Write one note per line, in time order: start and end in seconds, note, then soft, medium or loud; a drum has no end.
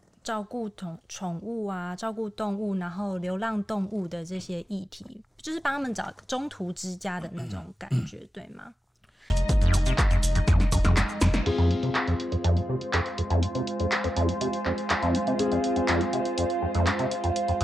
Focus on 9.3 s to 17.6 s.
9.30 9.44 F1 medium
9.30 11.42 G#3 medium
9.30 11.42 D#4 medium
9.30 11.44 D#5 medium
9.36 closed hi-hat medium
9.36 shaker soft
9.49 9.53 F2 medium
9.49 kick loud
9.49 closed hi-hat medium
9.49 shaker soft
9.61 9.75 F2 loud
9.61 closed hi-hat soft
9.61 shaker soft
9.74 9.93 F1 loud
9.74 9.78 G#2 medium
9.74 open hi-hat loud
9.74 shaker medium
9.86 9.93 C3 medium
9.86 closed hi-hat medium
9.86 shaker soft
9.98 kick loud
9.98 clap loud
9.98 closed hi-hat medium
9.98 shaker medium
10.11 10.17 F2 medium
10.11 closed hi-hat soft
10.11 shaker soft
10.23 10.42 F1 loud
10.23 open hi-hat medium
10.23 shaker loud
10.35 10.39 F2 medium
10.35 closed hi-hat medium
10.35 shaker soft
10.47 10.61 F2 loud
10.47 kick loud
10.47 snare medium
10.47 closed hi-hat medium
10.47 shaker soft
10.60 10.64 G#2 medium
10.60 snare medium
10.60 closed hi-hat soft
10.60 shaker soft
10.72 10.82 F1 medium
10.72 10.79 F#2 medium
10.72 kick medium
10.72 open hi-hat loud
10.72 shaker medium
10.84 11.03 F1 loud
10.84 10.95 F2 loud
10.84 snare medium
10.84 closed hi-hat medium
10.84 shaker soft
10.96 11.01 F2 medium
10.96 snare medium
10.96 clap loud
10.96 closed hi-hat medium
10.96 shaker medium
11.09 shaker soft
11.21 11.40 F1 loud
11.21 11.28 F2 loud
11.21 snare loud
11.21 open hi-hat medium
11.21 shaker medium
11.33 snare medium
11.33 closed hi-hat medium
11.33 shaker soft
11.46 11.50 F2 medium
11.46 17.64 G#3 medium
11.46 15.36 C4 medium
11.46 17.64 F4 medium
11.46 15.36 F4 medium
11.46 17.64 F4 medium
11.46 15.36 G#4 medium
11.46 17.64 C5 medium
11.46 closed hi-hat medium
11.46 crash medium
11.58 11.72 F2 loud
11.58 closed hi-hat soft
11.71 11.75 G#2 medium
11.71 closed hi-hat medium
11.83 11.90 C3 medium
11.83 closed hi-hat soft
11.95 17.64 C5 medium
11.95 clap loud
11.95 closed hi-hat medium
12.07 12.14 F2 medium
12.07 17.64 F5 medium
12.07 closed hi-hat soft
12.20 closed hi-hat medium
12.32 12.36 F2 medium
12.32 closed hi-hat soft
12.44 12.58 F2 loud
12.44 closed hi-hat medium
12.57 12.61 G#2 medium
12.57 closed hi-hat soft
12.69 12.76 C3 medium
12.81 17.64 G#5 medium
12.81 closed hi-hat soft
12.93 13.00 F2 medium
12.93 clap loud
12.93 closed hi-hat medium
13.06 closed hi-hat soft
13.18 13.22 F2 medium
13.18 closed hi-hat medium
13.30 13.44 F2 loud
13.30 closed hi-hat soft
13.43 13.47 G#2 medium
13.43 closed hi-hat medium
13.55 13.62 C3 medium
13.55 closed hi-hat soft
13.67 closed hi-hat medium
13.79 13.86 F2 medium
13.79 closed hi-hat soft
13.92 clap loud
13.92 closed hi-hat medium
14.04 14.08 F2 medium
14.04 closed hi-hat soft
14.16 14.30 F2 loud
14.16 closed hi-hat medium
14.29 14.33 G#2 medium
14.29 closed hi-hat soft
14.41 14.48 C3 medium
14.41 closed hi-hat medium
14.53 closed hi-hat soft
14.65 14.72 F2 medium
14.65 clap soft
14.78 closed hi-hat soft
14.90 14.94 F2 medium
14.90 clap loud
14.90 closed hi-hat medium
15.02 15.16 F2 loud
15.02 closed hi-hat soft
15.15 15.19 G#2 medium
15.15 closed hi-hat medium
15.27 15.34 C3 medium
15.27 closed hi-hat soft
15.39 17.64 C4 medium
15.39 17.64 F4 medium
15.39 17.64 G#4 medium
15.39 closed hi-hat medium
15.52 15.58 F2 medium
15.52 closed hi-hat soft
15.64 closed hi-hat medium
15.76 15.80 F2 medium
15.76 closed hi-hat soft
15.88 16.02 F2 loud
15.88 clap loud
15.88 closed hi-hat medium
16.01 16.05 G#2 medium
16.01 closed hi-hat soft
16.13 16.20 C3 medium
16.13 closed hi-hat medium
16.25 closed hi-hat soft
16.38 16.45 F2 medium
16.38 closed hi-hat medium
16.50 closed hi-hat soft
16.62 16.66 F2 medium
16.75 16.88 F2 loud
16.75 closed hi-hat soft
16.87 16.91 G#2 medium
16.87 clap loud
16.87 closed hi-hat medium
16.99 17.06 C3 medium
16.99 closed hi-hat soft
17.11 closed hi-hat medium
17.24 17.31 F2 medium
17.24 closed hi-hat soft
17.36 closed hi-hat medium
17.48 17.52 F2 medium
17.48 closed hi-hat soft